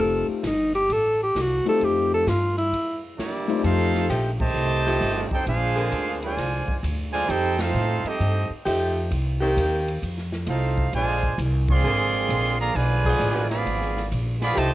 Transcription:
Already playing: F1 A3 C4 D#4 F4 G4
0.01 A4
0.28 C4, muted upright bass stroke
0.43 G1 D#4, kick, snare, hi-hat pedal, ride
0.75 G4, ride
0.90 A1 A4, kick, ride
1.23 G4
1.35 C2, kick, snare, hi-hat pedal, ride
1.41 F#4
1.66 A3 C4 D#4 F4 G4 A4, ride
1.80 F2, kick, ride
1.85 G4
2.14 A4
2.26 G2 F4, kick, snare, hi-hat pedal, ride
2.58 E4, ride
2.73 kick, ride
3.16 G3 A#3 D4 E4 G4 D5, kick, snare, hi-hat pedal, ride
3.48 A3 C4 D#4 F4 G4, ride
3.63 F2 A3 C4 D#4 F4 A4 C5 F5, kick, ride
3.79 snare
3.94 snare
4.09 A#1 F3 A3 D#4 G4, kick, hi-hat pedal, ride
4.40 C3 D#3 A3 G4 C5 D#5 A5, kick, crash
4.54 C2
4.86 F3 A3 D#4 G4, snare
5.01 G1, kick, hi-hat pedal, ride
5.31 C4 D#4 G4 A4 C5 G5, muted upright bass stroke, kick
5.45 A#1 G#3 D4 F4 G#4 C5 F5, kick, ride
5.76 D3 A#3 C4 G#4
5.92 D2, kick, hi-hat pedal, ride
6.21 D3 F3 G#3 F4 C5 D5 G#5, ride
6.37 C2, kick, snare, ride
6.67 muted upright bass stroke, kick
6.83 D2, kick, hi-hat pedal, ride
7.12 D3 F3 G#3 F4 C5 D5 G#5, ride
7.26 F2 C4 D#4 G4 A4 C5 G5, kick, ride
7.58 A3 C4 D#4 F4 A4 C5 F5, snare, ride
7.74 A2, hi-hat pedal
8.04 A3 C4 D#4 G4 A4 D#5, muted upright bass stroke, ride
8.20 G2, kick, ride
8.50 muted upright bass stroke
8.65 F2 F3 A3 D#4 G4, kick, hi-hat pedal, ride
9.10 C2, kick, ride
9.40 D#3 A#3 C4 G4
9.56 D#2, kick, hi-hat pedal, ride
9.88 ride
10.02 F2, kick, ride
10.18 snare
10.32 snare
10.46 C2 A3 C4 D#4 F4 A4 C5 F5, kick, hi-hat pedal, ride
10.78 kick
10.92 A#1 D3 F3 G#3 F4 C5 D5 G#5, kick, ride
11.23 kick
11.38 C2, kick, hi-hat pedal, ride
11.68 F3 G#3 C4 G#4 D5 F5 C6, kick, crash
11.84 G#1 D3 A#3 C4 G#4
12.29 A#1, kick, hi-hat pedal, ride
12.59 D3 F3 A#3 G#4 D5 F5 A#5
12.74 B1 D3 F3 G#3 F4 B4 D5 G#5, kick, ride
13.05 F3 B3 D4 G#4, kick
13.20 A1, kick, hi-hat pedal, ride
13.50 F3 G#3 B3 G#4 D5 F5 B5, snare, ride
13.65 G#1, kick, ride
13.82 snare
13.97 snare
14.11 A#1, kick, hi-hat pedal, ride
14.40 F3 G#3 B3 G#4 D5 F5 B5, snare, ride
14.56 C2 C3 D#3 F3 A3 D#4 G4 C5 D#5 A5, kick, ride

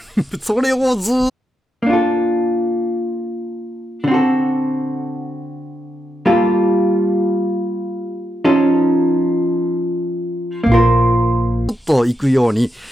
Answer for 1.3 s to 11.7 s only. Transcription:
1.83 A#3 D4
1.90 F4 A4
4.04 D3 C4
4.11 F#4 A4
6.26 G3 A#3 F4 A4
8.45 F3 C#4 D#4 A4
10.64 A#1 A#3
10.72 F4 A#4 C5

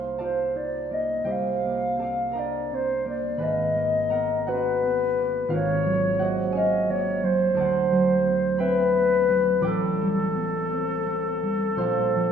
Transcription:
Already playing: C2 A#3 C4 D#4 C5 D5 F5 G5 A5 A#5 C6 D6
0.18 F4 A4 C5 D5 F5 A5
0.55 D#4 D5
0.91 A#3 D#5
1.24 C2 G4 C5 D#5 G5
1.30 F5
1.65 A#3
1.97 C4 A4 A5
2.01 D5 F5
2.31 D4 A#4 D#5 A#5
2.37 D5 G5
2.70 C4 C5
3.05 A#3 D5
3.37 G#1 B4 G#5 B5
3.42 D#5 F5
3.76 A#3
4.10 B3 A#4 D#5 F#5 A#5
4.47 C#4 F#4 B4 D#5 F#5
4.83 B3
5.18 A#3
5.48 G#1 F4 F5
5.52 A#4 C#5
5.86 F#3
6.18 A#3 F#4 C5 F#5
6.22 D#5
6.50 C#4 G#4 G#5
6.55 C#5 D#5 F5
6.89 A#3 C#5
7.23 F#3 C5
7.54 D2 A4 D5 A5
7.60 F#5
7.92 F#3
8.26 B3
8.58 C4 B4 E5 G5 B5
8.95 B3
9.29 F#3
9.61 A1 D5 G5 B5 D6
9.65 A4
9.99 G3
10.34 B3
10.72 C4
11.06 B3
11.43 G3
11.76 A#1 C5 F5 C6
11.81 A5
12.16 F3

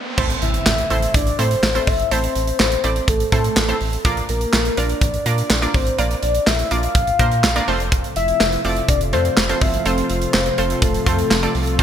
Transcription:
Already playing: riser
0.18 A1 A3 C4 E4 A4 C5, kick, crash, impact
0.30 closed hi-hat
0.42 A1 E5, closed hi-hat
0.54 closed hi-hat
0.66 A1, snare, clap
0.78 closed hi-hat
0.90 A1 A3 C4 E4 A4 C5, closed hi-hat
1.02 closed hi-hat
1.14 A1 D5, kick, closed hi-hat
1.27 closed hi-hat
1.39 A2 A3 C4 E4 A4 C5, closed hi-hat
1.51 closed hi-hat
1.63 A1, snare, clap
1.75 A3 C4 E4 A4 C5, closed hi-hat
1.87 G1 E5, kick, open hi-hat
2.00 closed hi-hat
2.11 A1 A3 C4 E4 A4 C5, closed hi-hat
2.24 closed hi-hat
2.35 A1, closed hi-hat
2.47 closed hi-hat
2.60 A1 C5, snare, clap
2.72 closed hi-hat
2.84 A1 A3 C4 E4 A4 D5, closed hi-hat
2.96 closed hi-hat
3.08 A1 A4, kick, closed hi-hat
3.20 closed hi-hat
3.32 A2 A3 C4 E4 A4 C5, kick, closed hi-hat
3.44 closed hi-hat
3.57 A1, snare, clap
3.69 A3 C4 E4 A4 C5, closed hi-hat
3.81 A1, open hi-hat
3.93 closed hi-hat
4.05 A#1 A#3 D4 F4 A#4 D5, kick, closed hi-hat
4.17 closed hi-hat
4.29 A#1 A#4, closed hi-hat
4.41 closed hi-hat
4.53 A#1, snare, clap
4.65 closed hi-hat
4.77 A#1 A#3 D4 F4 A#4 D5, closed hi-hat
4.89 closed hi-hat
5.01 A#1, kick, closed hi-hat
5.14 closed hi-hat
5.26 A#2 A#3 D4 F4 A#4 D5, closed hi-hat
5.38 closed hi-hat
5.50 A#1, snare, clap
5.62 A#3 D4 F4 A#4 D5, closed hi-hat
5.74 A1 C5, kick, open hi-hat
5.87 closed hi-hat
5.98 A#1 A#3 D4 F4 A#4 D5, closed hi-hat
6.11 closed hi-hat
6.23 A#1 D5, closed hi-hat
6.35 closed hi-hat
6.47 A#1 E5, snare, clap
6.59 closed hi-hat
6.71 A#1 A#3 D4 F4 A#4 D5 F5, closed hi-hat
6.83 closed hi-hat
6.95 A#1, kick, closed hi-hat
7.07 closed hi-hat
7.19 A#2 A#3 D4 F4 A#4 C5, kick, closed hi-hat
7.32 closed hi-hat
7.44 A#1, snare, clap
7.56 A#3 D4 F4 A#4 D5, closed hi-hat
7.68 F1 A3 C4 F4 A4 C5, open hi-hat
7.80 closed hi-hat
7.92 C3 F3 A3 F4, kick, closed hi-hat
8.04 closed hi-hat
8.16 F1 E5, closed hi-hat
8.28 closed hi-hat
8.40 F1, snare, clap
8.52 closed hi-hat
8.65 F1 A3 C4 F4 A4 D5 E5, open hi-hat
8.77 closed hi-hat
8.89 F1 D5, kick, closed hi-hat
9.01 closed hi-hat
9.13 F2 A3 C4 F4 A4 C5, closed hi-hat
9.25 closed hi-hat
9.37 F1, snare, clap
9.49 A3 C4 F4 A4 C5, closed hi-hat
9.61 G1 E5, kick, open hi-hat
9.74 closed hi-hat
9.86 F1 A3 C4 F4 A4 C5, closed hi-hat
9.98 closed hi-hat
10.10 F1, closed hi-hat
10.22 closed hi-hat
10.34 F1 C5, snare, clap
10.46 closed hi-hat
10.58 F1 A3 C4 F4 A4 C5, closed hi-hat
10.70 closed hi-hat
10.82 F1 A4, kick, closed hi-hat
10.94 closed hi-hat
11.06 F2 A3 C4 F4 A4 C5, kick, closed hi-hat
11.19 closed hi-hat
11.31 F1, snare, clap
11.43 A3 C4 F4 A4 D5, closed hi-hat
11.55 C2, open hi-hat
11.67 closed hi-hat
11.79 D2 C4 D4 F4 A4 C5, kick, closed hi-hat

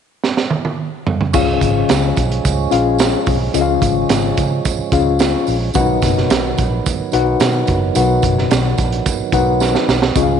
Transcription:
0.24 snare
0.37 snare
0.51 high tom
0.65 high tom
1.07 floor tom
1.21 floor tom
1.33 C#2 C#3 F3 G#3 C#4 F4 G#4 F5, kick, crash, tambourine
1.61 G#1, kick, closed hi-hat, tambourine
1.89 C#2, snare, closed hi-hat, tambourine
2.16 B1, kick, closed hi-hat, tambourine
2.32 closed hi-hat
2.45 C#2, kick, closed hi-hat, tambourine
2.71 A#1 C#4 F4 G#4 F5, closed hi-hat, tambourine
2.98 snare, closed hi-hat, tambourine
3.26 B1, kick, open hi-hat, tambourine
3.54 C#2 C#3 C#4 F4 G#4 D#5, closed hi-hat, tambourine
3.61 F5
3.82 G#1, kick, closed hi-hat, tambourine
4.09 G#1, snare, closed hi-hat, tambourine
4.37 C#3, kick, closed hi-hat, tambourine
4.65 kick, closed hi-hat, tambourine
4.79 muted fingered electric bass stroke
4.92 C#2 C#4 F4 G#4 F5, kick, closed hi-hat, tambourine
5.19 snare, closed hi-hat, tambourine
5.47 A#1, open hi-hat, tambourine
5.74 B1 B2 D#3 F#3 C#4 F#4 B4 F#5, kick, closed hi-hat, tambourine
5.78 B3 D#4
6.02 F#1, kick, snare, closed hi-hat, tambourine
6.18 snare
6.30 B1, snare, closed hi-hat, tambourine
6.58 A#1, kick, closed hi-hat, tambourine
6.86 kick, closed hi-hat, tambourine
7.00 muted fingered electric bass stroke
7.12 B1 D#4 F#4 B4 F#5, closed hi-hat, tambourine
7.40 B2, snare, closed hi-hat, tambourine
7.67 F#1, kick, closed hi-hat, tambourine
7.95 B1 B2 D#4 F#4 B4 F#5, closed hi-hat, tambourine
8.22 F#1, kick, closed hi-hat, tambourine
8.39 snare
8.51 B1, snare, closed hi-hat, tambourine
8.78 A#1, kick, closed hi-hat, tambourine
8.92 closed hi-hat
9.06 kick, closed hi-hat, tambourine
9.20 muted fingered electric bass stroke
9.32 B1 D#4 F#4 B4 F#5, kick, closed hi-hat, tambourine
9.60 snare, tambourine
9.75 snare
9.88 B1, snare, tambourine
10.02 snare
10.16 C#2 C#3 F3 G#3 C#4 F4 G#4 D#5, kick, closed hi-hat, tambourine
10.23 F5

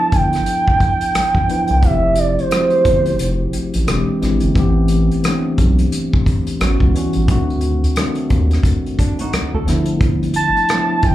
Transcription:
Already playing: F3 B3 D4 E4 A4 A5
0.12 G1 G5, kick, closed hi-hat
0.33 cross-stick, closed hi-hat
0.46 closed hi-hat
0.68 kick
0.80 kick, closed hi-hat
1.01 closed hi-hat
1.15 A1, cross-stick, closed hi-hat
1.35 A1, kick
1.48 F3 B3 D4 E4 B4, closed hi-hat
1.68 C2, closed hi-hat
1.82 F1 F3 A3 C4 E4 G4 E5, kick, closed hi-hat
2.15 D5, closed hi-hat
2.39 C5, closed hi-hat
2.50 F3 A3 C4 E4 F#4, cross-stick, closed hi-hat
2.60 G4
2.70 closed hi-hat
2.85 G1, kick, closed hi-hat
3.06 closed hi-hat
3.19 F1, closed hi-hat
3.53 A1, closed hi-hat
3.74 A1, closed hi-hat
3.87 E1 E3 G#3 C4 D4 G4, cross-stick, closed hi-hat
4.21 G#1 E3 G#3 C4 D4 E4, cross-stick, closed hi-hat
4.40 G1, closed hi-hat
4.55 A1 E3 A3 B3 C4 G4, kick, closed hi-hat
4.88 closed hi-hat
5.11 closed hi-hat
5.23 E3 A3 B3 C4 D4, cross-stick, closed hi-hat
5.58 B1, kick, closed hi-hat
5.79 closed hi-hat
5.92 closed hi-hat
6.13 kick
6.26 kick, closed hi-hat
6.47 closed hi-hat
6.60 A1 E3 G3 B3 C#4 F#4, cross-stick, closed hi-hat
6.80 C#2, kick
6.94 E3 G3 B3 C#4 F#4, closed hi-hat
7.13 A1, closed hi-hat
7.28 D2 D#3 A3 C4 D4 F#4, kick, closed hi-hat
7.50 closed hi-hat
7.61 closed hi-hat
7.84 closed hi-hat
7.96 D#3 A3 C4 D4 A4, cross-stick, closed hi-hat
8.15 closed hi-hat
8.30 D#2, kick, closed hi-hat
8.51 cross-stick, closed hi-hat
8.63 kick, closed hi-hat
8.86 closed hi-hat
8.99 D4, kick, closed hi-hat
9.19 D#4 F#4, closed hi-hat
9.33 D2, cross-stick, closed hi-hat
9.54 D2 F#4 A4
9.66 G1 F3 A3 B3 D4 E4, cross-stick, closed hi-hat
9.86 closed hi-hat
10.01 kick, closed hi-hat
10.23 closed hi-hat
10.34 A5, closed hi-hat
10.57 closed hi-hat
10.69 F3 A3 B3 D4 E4, cross-stick, closed hi-hat
11.03 G1 G5, kick, closed hi-hat

